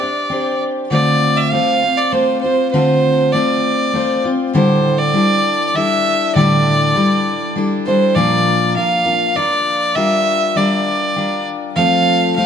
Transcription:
0.00 0.30 D4 soft
0.00 0.31 G4 soft
0.00 0.31 C5 soft
0.00 0.62 D5 medium
0.30 0.91 C4 soft
0.30 0.92 D4 soft
0.30 0.92 G4 soft
0.30 0.92 C5 soft
0.91 1.56 D3 medium
0.91 1.51 A3 medium
0.91 1.51 C4 medium
0.91 1.52 F4 medium
0.91 1.53 C5 medium
0.91 1.38 D5 medium
1.37 1.54 E5 medium
1.52 1.82 A3 soft
1.52 1.83 C4 soft
1.52 1.82 F4 soft
1.52 1.81 C5 soft
1.52 1.99 F5 medium
1.82 2.12 C4 soft
1.82 2.13 F4 soft
1.82 2.13 C5 soft
1.97 2.14 D5 medium
2.12 2.43 A3 soft
2.12 2.43 C4 soft
2.12 2.43 F4 medium
2.12 2.41 C5 medium
2.12 2.42 C5 medium
2.41 2.74 F4 soft
2.41 2.70 C5 medium
2.41 2.73 C5 soft
2.45 2.73 C4 soft
2.71 3.34 D3 medium
2.71 3.33 A3 medium
2.71 3.34 C4 medium
2.71 3.34 F4 medium
2.71 3.34 C5 medium
2.75 3.34 C5 medium
3.33 3.93 A3 soft
3.33 3.93 C4 medium
3.33 3.94 F4 medium
3.33 4.23 D5 medium
3.37 3.95 C5 soft
3.93 4.24 A3 soft
3.93 4.24 C4 soft
3.93 4.24 F4 medium
3.93 4.23 C5 medium
4.24 4.54 C4 soft
4.24 4.54 F4 soft
4.24 4.54 C5 soft
4.53 5.14 A2 medium
4.53 5.14 D3 medium
4.53 5.12 G3 medium
4.53 5.14 D4 medium
4.53 5.14 E4 medium
4.53 5.15 A4 medium
4.53 5.00 C5 medium
4.98 5.68 D5 medium
5.14 5.73 G3 soft
5.14 5.75 D4 medium
5.14 5.75 E4 medium
5.14 5.76 A4 soft
5.68 5.77 D5 medium
5.74 6.35 G3 soft
5.74 6.36 D4 soft
5.74 6.35 E4 medium
5.74 6.36 A4 medium
5.74 6.35 E5 medium
6.35 6.96 A2 medium
6.35 6.96 D3 medium
6.35 6.94 G3 medium
6.35 6.95 D4 medium
6.35 6.96 E4 medium
6.35 6.96 A4 medium
6.35 7.52 D5 medium
6.95 7.54 G3 medium
6.95 7.55 D4 soft
6.95 7.56 E4 medium
6.95 7.57 A4 medium
7.55 7.86 G3 medium
7.55 7.86 D4 medium
7.55 7.86 E4 medium
7.55 7.85 A4 medium
7.86 8.16 G3 soft
7.86 8.16 D4 soft
7.86 8.17 E4 soft
7.86 8.16 A4 soft
7.86 8.17 C5 medium
8.16 8.76 A#2 medium
8.16 9.99 F3 medium
8.16 8.75 A#3 medium
8.16 8.76 D4 medium
8.16 8.77 F4 medium
8.16 8.78 A#4 medium
8.16 8.76 D5 medium
8.76 9.06 A#3 soft
8.76 9.06 D4 medium
8.76 9.05 F4 medium
8.76 9.04 A#4 medium
8.76 9.38 F5 medium
9.05 9.34 A#3 soft
9.05 9.35 D4 soft
9.05 9.36 F4 soft
9.05 9.36 A#4 soft
9.35 9.95 A#3 soft
9.35 9.95 D4 soft
9.35 9.97 F4 medium
9.35 9.96 A#4 medium
9.35 9.97 D5 medium
9.96 10.55 G3 medium
9.96 10.56 D4 medium
9.96 10.57 F4 medium
9.96 10.57 A#4 medium
9.96 10.58 E5 medium
10.56 11.15 G3 soft
10.56 11.15 D4 medium
10.56 11.18 F4 medium
10.56 11.17 A#4 medium
10.56 11.47 D5 medium
11.16 11.77 G3 medium
11.16 11.77 D4 soft
11.16 11.77 F4 medium
11.16 11.78 A#4 medium
11.76 12.45 F3 medium
11.76 12.37 A3 medium
11.76 12.37 C4 medium
11.76 12.39 F4 medium
11.76 12.40 A4 medium
11.76 12.33 F5 loud
12.36 12.45 A3 medium
12.36 12.45 C4 medium
12.36 12.45 F4 medium
12.36 12.45 F5 medium
12.40 12.45 A4 medium

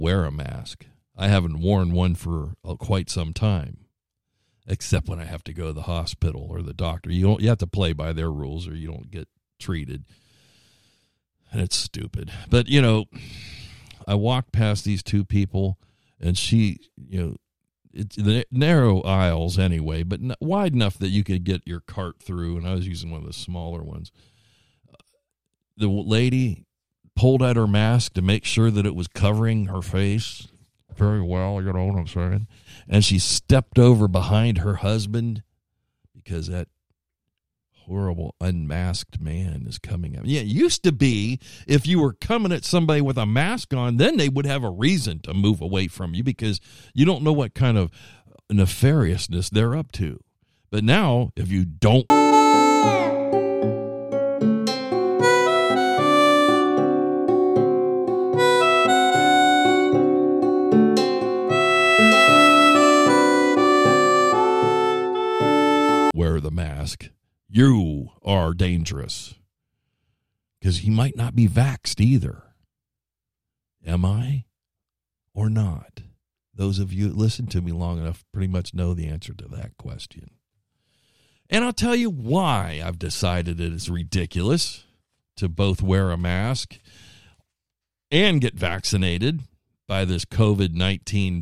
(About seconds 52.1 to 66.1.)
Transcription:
52.10 52.77 D3 medium
52.10 52.52 C4 medium
52.10 52.79 D4 medium
52.10 53.32 F#4 medium
52.10 52.31 A4 loud
52.32 53.08 A4 loud
52.53 52.80 C4 medium
52.83 53.56 A2 medium
52.83 54.11 C#4 medium
53.32 54.37 G4 medium
53.62 54.35 A2 medium
54.12 54.38 C#4 medium
54.41 55.14 D3 medium
54.41 54.67 A3 medium
54.67 55.69 C4 soft
54.92 56.48 F#4 medium
55.19 55.92 D3 medium
55.19 55.49 B4 loud
55.48 55.72 E5 medium
55.70 56.77 C4 medium
55.75 56.01 F#5 medium
55.97 56.71 D3 medium
55.97 57.58 D4 medium
55.97 56.76 D5 loud
56.48 57.28 F#4 medium
56.77 57.50 D3 medium
56.77 57.55 C4 medium
57.28 58.07 F#4 medium
57.56 58.29 D3 medium
57.56 58.84 C4 medium
58.07 59.64 F#4 medium
58.33 59.07 D3 medium
58.33 58.64 B4 medium
58.63 58.87 E5 medium
58.85 59.94 C4 medium
58.85 59.11 F#5 medium
59.11 59.87 D3 medium
59.11 61.00 D4 medium
59.11 59.89 F#5 loud
59.65 60.42 F#4 medium
59.92 60.65 D3 medium
59.92 60.71 C4 medium
60.42 61.21 F#4 medium
60.72 61.44 D3 medium
60.72 60.97 A3 medium
60.97 61.98 C4 medium
61.21 62.73 F#4 medium
61.49 62.22 D3 medium
61.49 62.80 E5 loud
61.98 62.11 A3 medium
62.11 63.04 C4 soft
62.27 63.00 D3 medium
62.27 63.81 D4 medium
62.74 63.54 F#4 medium
62.74 63.10 D5 medium
63.05 63.78 D3 medium
63.05 63.81 C4 medium
63.05 63.55 B4 medium
63.57 64.31 F#4 medium
63.57 64.35 D5 medium
63.84 64.57 D3 medium
63.84 65.12 C4 medium
64.32 65.87 F#4 medium
64.32 65.09 A4 medium
64.62 65.35 D3 medium
65.15 66.11 A4 loud
65.40 66.11 D3 medium
65.40 66.11 D4 medium
65.88 66.11 F#4 medium

